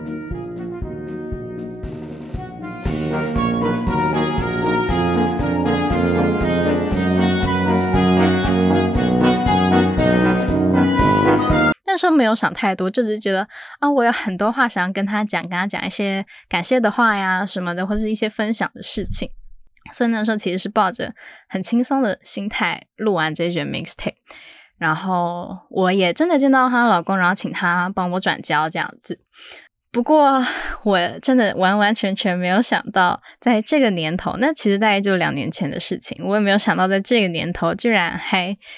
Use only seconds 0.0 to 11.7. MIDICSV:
0, 0, Header, 1, 8, 480
1, 0, Start_track
1, 0, Key_signature, -6, "minor"
1, 0, Tempo, 508044
1, 776, Time_signature, 2, 2, 24, 8
1, 11077, End_track
2, 0, Start_track
2, 0, Title_t, "Flute section"
2, 0, Program_c, 0, 73
2, 2228, Note_on_c, 0, 78, 60
2, 2447, Note_off_c, 0, 78, 0
2, 2465, Note_on_c, 0, 77, 64
2, 2685, Note_off_c, 0, 77, 0
2, 2710, Note_on_c, 0, 78, 98
2, 2767, Note_off_c, 0, 78, 0
2, 2941, Note_on_c, 0, 82, 91
2, 2998, Note_off_c, 0, 82, 0
2, 3181, Note_on_c, 0, 85, 109
2, 3404, Note_off_c, 0, 85, 0
2, 3415, Note_on_c, 0, 83, 90
2, 3657, Note_off_c, 0, 83, 0
2, 3658, Note_on_c, 0, 82, 109
2, 3882, Note_off_c, 0, 82, 0
2, 3899, Note_on_c, 0, 80, 91
2, 4123, Note_off_c, 0, 80, 0
2, 4150, Note_on_c, 0, 82, 96
2, 4207, Note_off_c, 0, 82, 0
2, 4363, Note_on_c, 0, 82, 107
2, 4594, Note_off_c, 0, 82, 0
2, 4612, Note_on_c, 0, 80, 106
2, 4847, Note_off_c, 0, 80, 0
2, 4858, Note_on_c, 0, 80, 98
2, 5082, Note_off_c, 0, 80, 0
2, 5104, Note_on_c, 0, 82, 104
2, 5326, Note_on_c, 0, 80, 97
2, 5342, Note_off_c, 0, 82, 0
2, 5556, Note_off_c, 0, 80, 0
2, 5565, Note_on_c, 0, 77, 104
2, 6018, Note_off_c, 0, 77, 0
2, 6036, Note_on_c, 0, 75, 110
2, 6270, Note_off_c, 0, 75, 0
2, 6277, Note_on_c, 0, 74, 83
2, 6510, Note_off_c, 0, 74, 0
2, 6517, Note_on_c, 0, 75, 98
2, 6749, Note_on_c, 0, 78, 107
2, 6750, Note_off_c, 0, 75, 0
2, 6986, Note_off_c, 0, 78, 0
2, 7001, Note_on_c, 0, 83, 125
2, 7235, Note_on_c, 0, 82, 92
2, 7250, Note_off_c, 0, 83, 0
2, 7292, Note_off_c, 0, 82, 0
2, 7485, Note_on_c, 0, 80, 113
2, 7541, Note_off_c, 0, 80, 0
2, 7722, Note_on_c, 0, 78, 108
2, 7953, Note_off_c, 0, 78, 0
2, 7971, Note_on_c, 0, 80, 112
2, 8027, Note_off_c, 0, 80, 0
2, 8213, Note_on_c, 0, 80, 111
2, 8269, Note_off_c, 0, 80, 0
2, 8458, Note_on_c, 0, 78, 101
2, 8515, Note_off_c, 0, 78, 0
2, 8700, Note_on_c, 0, 78, 101
2, 8757, Note_off_c, 0, 78, 0
2, 8944, Note_on_c, 0, 80, 120
2, 9165, Note_off_c, 0, 80, 0
2, 9179, Note_on_c, 0, 78, 117
2, 9236, Note_off_c, 0, 78, 0
2, 9425, Note_on_c, 0, 75, 109
2, 9869, Note_off_c, 0, 75, 0
2, 10153, Note_on_c, 0, 83, 127
2, 10708, Note_off_c, 0, 83, 0
2, 10751, Note_on_c, 0, 87, 113
2, 10865, Note_off_c, 0, 87, 0
2, 10874, Note_on_c, 0, 89, 127
2, 11077, Note_off_c, 0, 89, 0
2, 11077, End_track
3, 0, Start_track
3, 0, Title_t, "Trumpet section"
3, 0, Program_c, 1, 61
3, 45, Note_on_c, 1, 70, 58
3, 273, Note_off_c, 1, 70, 0
3, 294, Note_on_c, 1, 68, 54
3, 402, Note_off_c, 1, 68, 0
3, 535, Note_on_c, 1, 66, 57
3, 589, Note_off_c, 1, 66, 0
3, 660, Note_on_c, 1, 65, 49
3, 713, Note_off_c, 1, 65, 0
3, 766, Note_on_c, 1, 63, 59
3, 2176, Note_off_c, 1, 63, 0
3, 2218, Note_on_c, 1, 66, 66
3, 2326, Note_off_c, 1, 66, 0
3, 2455, Note_on_c, 1, 65, 81
3, 2680, Note_off_c, 1, 65, 0
3, 2704, Note_on_c, 1, 66, 106
3, 2942, Note_off_c, 1, 66, 0
3, 2946, Note_on_c, 1, 70, 107
3, 3052, Note_off_c, 1, 70, 0
3, 3177, Note_on_c, 1, 73, 102
3, 3286, Note_off_c, 1, 73, 0
3, 3415, Note_on_c, 1, 71, 96
3, 3524, Note_off_c, 1, 71, 0
3, 3658, Note_on_c, 1, 70, 107
3, 3882, Note_off_c, 1, 70, 0
3, 3895, Note_on_c, 1, 68, 118
3, 4121, Note_off_c, 1, 68, 0
3, 4143, Note_on_c, 1, 70, 108
3, 4363, Note_off_c, 1, 70, 0
3, 4375, Note_on_c, 1, 70, 113
3, 4600, Note_off_c, 1, 70, 0
3, 4621, Note_on_c, 1, 68, 120
3, 4844, Note_off_c, 1, 68, 0
3, 4859, Note_on_c, 1, 68, 103
3, 4967, Note_off_c, 1, 68, 0
3, 5098, Note_on_c, 1, 70, 108
3, 5207, Note_off_c, 1, 70, 0
3, 5342, Note_on_c, 1, 68, 118
3, 5564, Note_off_c, 1, 68, 0
3, 5586, Note_on_c, 1, 65, 112
3, 6063, Note_off_c, 1, 65, 0
3, 6072, Note_on_c, 1, 63, 115
3, 6289, Note_off_c, 1, 63, 0
3, 6313, Note_on_c, 1, 62, 99
3, 6546, Note_off_c, 1, 62, 0
3, 6554, Note_on_c, 1, 63, 111
3, 6770, Note_off_c, 1, 63, 0
3, 6785, Note_on_c, 1, 66, 117
3, 7006, Note_off_c, 1, 66, 0
3, 7031, Note_on_c, 1, 71, 118
3, 7249, Note_off_c, 1, 71, 0
3, 7261, Note_on_c, 1, 70, 112
3, 7500, Note_off_c, 1, 70, 0
3, 7500, Note_on_c, 1, 68, 127
3, 7723, Note_off_c, 1, 68, 0
3, 7740, Note_on_c, 1, 66, 127
3, 7980, Note_off_c, 1, 66, 0
3, 7981, Note_on_c, 1, 68, 118
3, 8220, Note_off_c, 1, 68, 0
3, 8231, Note_on_c, 1, 68, 127
3, 8336, Note_off_c, 1, 68, 0
3, 8451, Note_on_c, 1, 66, 110
3, 8561, Note_off_c, 1, 66, 0
3, 8699, Note_on_c, 1, 66, 127
3, 8807, Note_off_c, 1, 66, 0
3, 8926, Note_on_c, 1, 68, 126
3, 9156, Note_off_c, 1, 68, 0
3, 9170, Note_on_c, 1, 66, 127
3, 9280, Note_off_c, 1, 66, 0
3, 9421, Note_on_c, 1, 63, 127
3, 9867, Note_off_c, 1, 63, 0
3, 10128, Note_on_c, 1, 71, 127
3, 10696, Note_off_c, 1, 71, 0
3, 10747, Note_on_c, 1, 75, 122
3, 10799, Note_off_c, 1, 75, 0
3, 10865, Note_on_c, 1, 77, 127
3, 11077, Note_off_c, 1, 77, 0
3, 11077, End_track
4, 0, Start_track
4, 0, Title_t, "Euphonium"
4, 0, Program_c, 2, 58
4, 0, Note_on_c, 2, 63, 51
4, 259, Note_off_c, 2, 63, 0
4, 291, Note_on_c, 2, 65, 56
4, 740, Note_off_c, 2, 65, 0
4, 771, Note_on_c, 2, 66, 55
4, 2418, Note_off_c, 2, 66, 0
4, 2702, Note_on_c, 2, 58, 103
4, 3623, Note_off_c, 2, 58, 0
4, 3657, Note_on_c, 2, 54, 87
4, 4137, Note_on_c, 2, 66, 102
4, 4151, Note_off_c, 2, 54, 0
4, 4612, Note_off_c, 2, 66, 0
4, 4618, Note_on_c, 2, 65, 108
4, 5065, Note_off_c, 2, 65, 0
4, 5102, Note_on_c, 2, 62, 101
4, 5584, Note_on_c, 2, 58, 95
4, 5598, Note_off_c, 2, 62, 0
4, 5807, Note_off_c, 2, 58, 0
4, 5812, Note_on_c, 2, 56, 104
4, 6534, Note_on_c, 2, 54, 109
4, 6548, Note_off_c, 2, 56, 0
4, 7982, Note_on_c, 2, 58, 112
4, 7996, Note_off_c, 2, 54, 0
4, 8447, Note_off_c, 2, 58, 0
4, 8452, Note_on_c, 2, 59, 116
4, 9594, Note_off_c, 2, 59, 0
4, 9907, Note_on_c, 2, 63, 116
4, 10132, Note_on_c, 2, 61, 118
4, 10146, Note_off_c, 2, 63, 0
4, 10368, Note_off_c, 2, 61, 0
4, 10374, Note_on_c, 2, 63, 106
4, 10483, Note_off_c, 2, 63, 0
4, 10612, Note_on_c, 2, 65, 120
4, 10722, Note_off_c, 2, 65, 0
4, 10862, Note_on_c, 2, 63, 127
4, 11077, Note_off_c, 2, 63, 0
4, 11077, End_track
5, 0, Start_track
5, 0, Title_t, "French horn section"
5, 0, Program_c, 3, 60
5, 53, Note_on_c, 3, 54, 41
5, 57, Note_on_c, 3, 58, 40
5, 57, Note_on_c, 3, 63, 37
5, 140, Note_off_c, 3, 54, 0
5, 143, Note_off_c, 3, 58, 0
5, 143, Note_off_c, 3, 63, 0
5, 525, Note_on_c, 3, 53, 37
5, 527, Note_on_c, 3, 62, 38
5, 528, Note_on_c, 3, 58, 37
5, 614, Note_off_c, 3, 53, 0
5, 615, Note_off_c, 3, 62, 0
5, 616, Note_off_c, 3, 58, 0
5, 1003, Note_on_c, 3, 58, 37
5, 1005, Note_on_c, 3, 54, 37
5, 1007, Note_on_c, 3, 63, 40
5, 1093, Note_off_c, 3, 58, 0
5, 1094, Note_off_c, 3, 54, 0
5, 1096, Note_off_c, 3, 63, 0
5, 1478, Note_on_c, 3, 63, 36
5, 1480, Note_on_c, 3, 58, 34
5, 1483, Note_on_c, 3, 54, 39
5, 1569, Note_off_c, 3, 63, 0
5, 1570, Note_off_c, 3, 58, 0
5, 1573, Note_off_c, 3, 54, 0
5, 1963, Note_on_c, 3, 58, 36
5, 1964, Note_on_c, 3, 63, 35
5, 1965, Note_on_c, 3, 54, 35
5, 2053, Note_off_c, 3, 58, 0
5, 2054, Note_off_c, 3, 54, 0
5, 2054, Note_off_c, 3, 63, 0
5, 2449, Note_on_c, 3, 63, 37
5, 2451, Note_on_c, 3, 58, 36
5, 2454, Note_on_c, 3, 54, 38
5, 2538, Note_off_c, 3, 63, 0
5, 2539, Note_off_c, 3, 58, 0
5, 2542, Note_off_c, 3, 54, 0
5, 2931, Note_on_c, 3, 54, 71
5, 2933, Note_on_c, 3, 63, 75
5, 2934, Note_on_c, 3, 58, 68
5, 3019, Note_off_c, 3, 54, 0
5, 3021, Note_off_c, 3, 63, 0
5, 3022, Note_off_c, 3, 58, 0
5, 3415, Note_on_c, 3, 58, 77
5, 3417, Note_on_c, 3, 63, 74
5, 3418, Note_on_c, 3, 54, 74
5, 3503, Note_off_c, 3, 58, 0
5, 3504, Note_off_c, 3, 63, 0
5, 3505, Note_off_c, 3, 54, 0
5, 3895, Note_on_c, 3, 54, 73
5, 3898, Note_on_c, 3, 63, 68
5, 3902, Note_on_c, 3, 58, 74
5, 3982, Note_off_c, 3, 54, 0
5, 3985, Note_off_c, 3, 63, 0
5, 3988, Note_off_c, 3, 58, 0
5, 4377, Note_on_c, 3, 58, 80
5, 4378, Note_on_c, 3, 54, 75
5, 4380, Note_on_c, 3, 63, 75
5, 4464, Note_off_c, 3, 58, 0
5, 4465, Note_off_c, 3, 54, 0
5, 4466, Note_off_c, 3, 63, 0
5, 4862, Note_on_c, 3, 58, 75
5, 4866, Note_off_c, 3, 58, 0
5, 4866, Note_on_c, 3, 58, 70
5, 4866, Note_on_c, 3, 62, 74
5, 4951, Note_off_c, 3, 58, 0
5, 4951, Note_off_c, 3, 62, 0
5, 5333, Note_on_c, 3, 58, 78
5, 5338, Note_on_c, 3, 62, 78
5, 5339, Note_off_c, 3, 58, 0
5, 5339, Note_on_c, 3, 58, 70
5, 5424, Note_off_c, 3, 62, 0
5, 5425, Note_off_c, 3, 58, 0
5, 5807, Note_on_c, 3, 58, 70
5, 5813, Note_on_c, 3, 62, 70
5, 5817, Note_off_c, 3, 58, 0
5, 5817, Note_on_c, 3, 58, 77
5, 5901, Note_off_c, 3, 62, 0
5, 5904, Note_off_c, 3, 58, 0
5, 6283, Note_on_c, 3, 58, 80
5, 6286, Note_on_c, 3, 62, 75
5, 6287, Note_off_c, 3, 58, 0
5, 6287, Note_on_c, 3, 58, 83
5, 6375, Note_off_c, 3, 62, 0
5, 6377, Note_off_c, 3, 58, 0
5, 6773, Note_on_c, 3, 63, 86
5, 6775, Note_on_c, 3, 54, 77
5, 6775, Note_on_c, 3, 58, 86
5, 6861, Note_off_c, 3, 63, 0
5, 6862, Note_off_c, 3, 54, 0
5, 6862, Note_off_c, 3, 58, 0
5, 7248, Note_on_c, 3, 63, 82
5, 7250, Note_on_c, 3, 58, 87
5, 7253, Note_on_c, 3, 54, 87
5, 7337, Note_off_c, 3, 63, 0
5, 7338, Note_off_c, 3, 58, 0
5, 7341, Note_off_c, 3, 54, 0
5, 7732, Note_on_c, 3, 58, 84
5, 7736, Note_on_c, 3, 54, 80
5, 7737, Note_on_c, 3, 63, 77
5, 7820, Note_off_c, 3, 58, 0
5, 7823, Note_off_c, 3, 54, 0
5, 7824, Note_off_c, 3, 63, 0
5, 8222, Note_on_c, 3, 63, 84
5, 8226, Note_on_c, 3, 54, 78
5, 8227, Note_on_c, 3, 58, 83
5, 8308, Note_off_c, 3, 63, 0
5, 8311, Note_off_c, 3, 54, 0
5, 8312, Note_off_c, 3, 58, 0
5, 8704, Note_on_c, 3, 63, 86
5, 8705, Note_on_c, 3, 59, 82
5, 8706, Note_on_c, 3, 54, 86
5, 8789, Note_off_c, 3, 63, 0
5, 8790, Note_off_c, 3, 59, 0
5, 8791, Note_off_c, 3, 54, 0
5, 9173, Note_on_c, 3, 63, 90
5, 9175, Note_on_c, 3, 59, 88
5, 9181, Note_on_c, 3, 54, 92
5, 9261, Note_off_c, 3, 63, 0
5, 9262, Note_off_c, 3, 59, 0
5, 9267, Note_off_c, 3, 54, 0
5, 9663, Note_on_c, 3, 59, 92
5, 9668, Note_on_c, 3, 63, 95
5, 9669, Note_on_c, 3, 54, 87
5, 9749, Note_off_c, 3, 59, 0
5, 9753, Note_off_c, 3, 54, 0
5, 9753, Note_off_c, 3, 63, 0
5, 10140, Note_on_c, 3, 63, 85
5, 10141, Note_on_c, 3, 54, 88
5, 10144, Note_on_c, 3, 59, 93
5, 10226, Note_off_c, 3, 63, 0
5, 10227, Note_off_c, 3, 54, 0
5, 10229, Note_off_c, 3, 59, 0
5, 10613, Note_on_c, 3, 56, 94
5, 10615, Note_on_c, 3, 59, 96
5, 10615, Note_on_c, 3, 63, 99
5, 10701, Note_off_c, 3, 56, 0
5, 10702, Note_off_c, 3, 59, 0
5, 10702, Note_off_c, 3, 63, 0
5, 11077, End_track
6, 0, Start_track
6, 0, Title_t, "Trombone section"
6, 0, Program_c, 4, 61
6, 2920, Note_on_c, 4, 58, 92
6, 2926, Note_on_c, 4, 51, 91
6, 3010, Note_off_c, 4, 58, 0
6, 3014, Note_off_c, 4, 51, 0
6, 3412, Note_on_c, 4, 58, 78
6, 3415, Note_on_c, 4, 51, 84
6, 3498, Note_off_c, 4, 58, 0
6, 3500, Note_off_c, 4, 51, 0
6, 3897, Note_on_c, 4, 58, 89
6, 3899, Note_on_c, 4, 51, 91
6, 3981, Note_off_c, 4, 58, 0
6, 3983, Note_off_c, 4, 51, 0
6, 4365, Note_on_c, 4, 58, 81
6, 4367, Note_on_c, 4, 51, 80
6, 4454, Note_off_c, 4, 58, 0
6, 4455, Note_off_c, 4, 51, 0
6, 4849, Note_on_c, 4, 50, 96
6, 4853, Note_on_c, 4, 58, 92
6, 4936, Note_off_c, 4, 50, 0
6, 4939, Note_off_c, 4, 58, 0
6, 5335, Note_on_c, 4, 50, 92
6, 5338, Note_on_c, 4, 58, 89
6, 5420, Note_off_c, 4, 50, 0
6, 5422, Note_off_c, 4, 58, 0
6, 5807, Note_on_c, 4, 50, 100
6, 5807, Note_on_c, 4, 58, 91
6, 5895, Note_off_c, 4, 50, 0
6, 5895, Note_off_c, 4, 58, 0
6, 6277, Note_on_c, 4, 58, 80
6, 6279, Note_on_c, 4, 50, 84
6, 6368, Note_off_c, 4, 58, 0
6, 6370, Note_off_c, 4, 50, 0
6, 6764, Note_on_c, 4, 58, 92
6, 6768, Note_on_c, 4, 51, 97
6, 6853, Note_off_c, 4, 58, 0
6, 6856, Note_off_c, 4, 51, 0
6, 7216, Note_on_c, 4, 58, 92
6, 7226, Note_on_c, 4, 51, 88
6, 7315, Note_off_c, 4, 58, 0
6, 7321, Note_off_c, 4, 51, 0
6, 7709, Note_on_c, 4, 51, 109
6, 7711, Note_on_c, 4, 58, 107
6, 7803, Note_off_c, 4, 51, 0
6, 7805, Note_off_c, 4, 58, 0
6, 8201, Note_on_c, 4, 51, 94
6, 8212, Note_on_c, 4, 58, 94
6, 8291, Note_off_c, 4, 51, 0
6, 8298, Note_off_c, 4, 58, 0
6, 8682, Note_on_c, 4, 51, 102
6, 8691, Note_on_c, 4, 59, 106
6, 8772, Note_off_c, 4, 51, 0
6, 8778, Note_off_c, 4, 59, 0
6, 9161, Note_on_c, 4, 51, 101
6, 9165, Note_on_c, 4, 59, 90
6, 9251, Note_off_c, 4, 51, 0
6, 9254, Note_off_c, 4, 59, 0
6, 9653, Note_on_c, 4, 51, 112
6, 9655, Note_on_c, 4, 59, 106
6, 9739, Note_off_c, 4, 51, 0
6, 9740, Note_off_c, 4, 59, 0
6, 10131, Note_on_c, 4, 59, 97
6, 10135, Note_on_c, 4, 51, 105
6, 10217, Note_off_c, 4, 59, 0
6, 10220, Note_off_c, 4, 51, 0
6, 10622, Note_on_c, 4, 59, 109
6, 10623, Note_on_c, 4, 51, 121
6, 10704, Note_off_c, 4, 59, 0
6, 10705, Note_off_c, 4, 51, 0
6, 11077, End_track
7, 0, Start_track
7, 0, Title_t, "Tuba"
7, 0, Program_c, 5, 58
7, 0, Note_on_c, 5, 39, 59
7, 211, Note_off_c, 5, 39, 0
7, 288, Note_on_c, 5, 34, 50
7, 692, Note_off_c, 5, 34, 0
7, 773, Note_on_c, 5, 39, 53
7, 1175, Note_off_c, 5, 39, 0
7, 1256, Note_on_c, 5, 34, 49
7, 1657, Note_off_c, 5, 34, 0
7, 1739, Note_on_c, 5, 39, 50
7, 2139, Note_off_c, 5, 39, 0
7, 2211, Note_on_c, 5, 34, 59
7, 2615, Note_off_c, 5, 34, 0
7, 2697, Note_on_c, 5, 39, 102
7, 3098, Note_off_c, 5, 39, 0
7, 3174, Note_on_c, 5, 34, 94
7, 3539, Note_off_c, 5, 34, 0
7, 3660, Note_on_c, 5, 39, 95
7, 4060, Note_off_c, 5, 39, 0
7, 4139, Note_on_c, 5, 34, 99
7, 4539, Note_off_c, 5, 34, 0
7, 4615, Note_on_c, 5, 41, 100
7, 5017, Note_off_c, 5, 41, 0
7, 5100, Note_on_c, 5, 41, 101
7, 5500, Note_off_c, 5, 41, 0
7, 5579, Note_on_c, 5, 41, 107
7, 5979, Note_off_c, 5, 41, 0
7, 6057, Note_on_c, 5, 41, 102
7, 6458, Note_off_c, 5, 41, 0
7, 6535, Note_on_c, 5, 42, 108
7, 6937, Note_off_c, 5, 42, 0
7, 7019, Note_on_c, 5, 42, 99
7, 7419, Note_off_c, 5, 42, 0
7, 7496, Note_on_c, 5, 42, 117
7, 7898, Note_off_c, 5, 42, 0
7, 7978, Note_on_c, 5, 42, 117
7, 8379, Note_off_c, 5, 42, 0
7, 8464, Note_on_c, 5, 35, 117
7, 8862, Note_off_c, 5, 35, 0
7, 8939, Note_on_c, 5, 42, 110
7, 9339, Note_off_c, 5, 42, 0
7, 9420, Note_on_c, 5, 35, 123
7, 9819, Note_off_c, 5, 35, 0
7, 9902, Note_on_c, 5, 42, 116
7, 10258, Note_off_c, 5, 42, 0
7, 10378, Note_on_c, 5, 32, 123
7, 10778, Note_off_c, 5, 32, 0
7, 10859, Note_on_c, 5, 39, 111
7, 11077, Note_off_c, 5, 39, 0
7, 11077, End_track
8, 0, Start_track
8, 0, Title_t, "Drums"
8, 50, Note_on_c, 9, 38, 32
8, 145, Note_off_c, 9, 38, 0
8, 291, Note_on_c, 9, 35, 59
8, 385, Note_off_c, 9, 35, 0
8, 531, Note_on_c, 9, 38, 30
8, 626, Note_off_c, 9, 38, 0
8, 771, Note_on_c, 9, 35, 67
8, 866, Note_off_c, 9, 35, 0
8, 1013, Note_on_c, 9, 38, 34
8, 1108, Note_off_c, 9, 38, 0
8, 1246, Note_on_c, 9, 35, 63
8, 1341, Note_off_c, 9, 35, 0
8, 1491, Note_on_c, 9, 38, 29
8, 1586, Note_off_c, 9, 38, 0
8, 1731, Note_on_c, 9, 35, 69
8, 1731, Note_on_c, 9, 38, 50
8, 1825, Note_off_c, 9, 35, 0
8, 1825, Note_off_c, 9, 38, 0
8, 2211, Note_on_c, 9, 35, 61
8, 2211, Note_on_c, 9, 38, 45
8, 2306, Note_off_c, 9, 35, 0
8, 2306, Note_off_c, 9, 38, 0
8, 2697, Note_on_c, 9, 35, 91
8, 2697, Note_on_c, 9, 38, 89
8, 2697, Note_on_c, 9, 49, 66
8, 2792, Note_off_c, 9, 35, 0
8, 2792, Note_off_c, 9, 38, 0
8, 2792, Note_off_c, 9, 49, 0
8, 3058, Note_on_c, 9, 38, 56
8, 3152, Note_off_c, 9, 38, 0
8, 3172, Note_on_c, 9, 35, 83
8, 3172, Note_on_c, 9, 38, 82
8, 3267, Note_off_c, 9, 35, 0
8, 3267, Note_off_c, 9, 38, 0
8, 3415, Note_on_c, 9, 38, 58
8, 3509, Note_off_c, 9, 38, 0
8, 3534, Note_on_c, 9, 38, 58
8, 3628, Note_off_c, 9, 38, 0
8, 3654, Note_on_c, 9, 35, 94
8, 3654, Note_on_c, 9, 38, 79
8, 3749, Note_off_c, 9, 35, 0
8, 3749, Note_off_c, 9, 38, 0
8, 3777, Note_on_c, 9, 38, 56
8, 3871, Note_off_c, 9, 38, 0
8, 3900, Note_on_c, 9, 38, 62
8, 3995, Note_off_c, 9, 38, 0
8, 4137, Note_on_c, 9, 35, 80
8, 4137, Note_on_c, 9, 38, 75
8, 4231, Note_off_c, 9, 35, 0
8, 4231, Note_off_c, 9, 38, 0
8, 4379, Note_on_c, 9, 38, 55
8, 4474, Note_off_c, 9, 38, 0
8, 4618, Note_on_c, 9, 35, 93
8, 4618, Note_on_c, 9, 38, 86
8, 4618, Note_on_c, 9, 49, 36
8, 4713, Note_off_c, 9, 35, 0
8, 4713, Note_off_c, 9, 38, 0
8, 4713, Note_off_c, 9, 49, 0
8, 4979, Note_on_c, 9, 38, 61
8, 5073, Note_off_c, 9, 38, 0
8, 5095, Note_on_c, 9, 35, 85
8, 5095, Note_on_c, 9, 38, 84
8, 5190, Note_off_c, 9, 35, 0
8, 5190, Note_off_c, 9, 38, 0
8, 5341, Note_on_c, 9, 38, 56
8, 5436, Note_off_c, 9, 38, 0
8, 5457, Note_on_c, 9, 38, 60
8, 5551, Note_off_c, 9, 38, 0
8, 5576, Note_on_c, 9, 35, 89
8, 5576, Note_on_c, 9, 38, 78
8, 5670, Note_off_c, 9, 35, 0
8, 5670, Note_off_c, 9, 38, 0
8, 5697, Note_on_c, 9, 38, 60
8, 5792, Note_off_c, 9, 38, 0
8, 5818, Note_on_c, 9, 38, 58
8, 5912, Note_off_c, 9, 38, 0
8, 6054, Note_on_c, 9, 35, 84
8, 6054, Note_on_c, 9, 38, 81
8, 6148, Note_off_c, 9, 35, 0
8, 6148, Note_off_c, 9, 38, 0
8, 6295, Note_on_c, 9, 38, 56
8, 6390, Note_off_c, 9, 38, 0
8, 6534, Note_on_c, 9, 35, 93
8, 6534, Note_on_c, 9, 38, 84
8, 6534, Note_on_c, 9, 49, 38
8, 6628, Note_off_c, 9, 35, 0
8, 6628, Note_off_c, 9, 38, 0
8, 6628, Note_off_c, 9, 49, 0
8, 6893, Note_on_c, 9, 38, 58
8, 6988, Note_off_c, 9, 38, 0
8, 7017, Note_on_c, 9, 35, 84
8, 7017, Note_on_c, 9, 38, 84
8, 7112, Note_off_c, 9, 35, 0
8, 7112, Note_off_c, 9, 38, 0
8, 7257, Note_on_c, 9, 38, 58
8, 7351, Note_off_c, 9, 38, 0
8, 7379, Note_on_c, 9, 38, 59
8, 7474, Note_off_c, 9, 38, 0
8, 7502, Note_on_c, 9, 35, 97
8, 7502, Note_on_c, 9, 38, 83
8, 7596, Note_off_c, 9, 35, 0
8, 7596, Note_off_c, 9, 38, 0
8, 7623, Note_on_c, 9, 38, 53
8, 7718, Note_off_c, 9, 38, 0
8, 7740, Note_on_c, 9, 38, 57
8, 7835, Note_off_c, 9, 38, 0
8, 7978, Note_on_c, 9, 35, 86
8, 7978, Note_on_c, 9, 38, 82
8, 8073, Note_off_c, 9, 35, 0
8, 8073, Note_off_c, 9, 38, 0
8, 8223, Note_on_c, 9, 38, 59
8, 8317, Note_off_c, 9, 38, 0
8, 8456, Note_on_c, 9, 35, 97
8, 8456, Note_on_c, 9, 38, 86
8, 8456, Note_on_c, 9, 49, 35
8, 8551, Note_off_c, 9, 35, 0
8, 8551, Note_off_c, 9, 38, 0
8, 8551, Note_off_c, 9, 49, 0
8, 8819, Note_on_c, 9, 38, 58
8, 8914, Note_off_c, 9, 38, 0
8, 8937, Note_on_c, 9, 35, 84
8, 8937, Note_on_c, 9, 38, 80
8, 9032, Note_off_c, 9, 35, 0
8, 9032, Note_off_c, 9, 38, 0
8, 9178, Note_on_c, 9, 38, 55
8, 9272, Note_off_c, 9, 38, 0
8, 9299, Note_on_c, 9, 38, 53
8, 9394, Note_off_c, 9, 38, 0
8, 9420, Note_on_c, 9, 35, 101
8, 9420, Note_on_c, 9, 38, 79
8, 9514, Note_off_c, 9, 35, 0
8, 9514, Note_off_c, 9, 38, 0
8, 9903, Note_on_c, 9, 35, 87
8, 9903, Note_on_c, 9, 38, 81
8, 9997, Note_off_c, 9, 35, 0
8, 9997, Note_off_c, 9, 38, 0
8, 10385, Note_on_c, 9, 35, 99
8, 10385, Note_on_c, 9, 38, 94
8, 10385, Note_on_c, 9, 49, 69
8, 10479, Note_off_c, 9, 35, 0
8, 10479, Note_off_c, 9, 38, 0
8, 10479, Note_off_c, 9, 49, 0
8, 10743, Note_on_c, 9, 38, 59
8, 10837, Note_off_c, 9, 38, 0
8, 10864, Note_on_c, 9, 35, 91
8, 10864, Note_on_c, 9, 38, 93
8, 10958, Note_off_c, 9, 35, 0
8, 10958, Note_off_c, 9, 38, 0
8, 11077, End_track
0, 0, End_of_file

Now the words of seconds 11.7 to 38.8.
那时候没有想太多，就只是觉得啊，我有很多话想要跟他讲，跟他讲一些感谢的话呀什么的，或者一些分享的事情。所以那时候其实是抱着 很轻松的心态录完这一卷 mixtape，然后我也真的见到她老公，然后请他帮我转交这样子。不过，我真的完完全全没有想到，在这个年头，那其实大概就两年前的事情，我也没有想到，在这个年头，居然还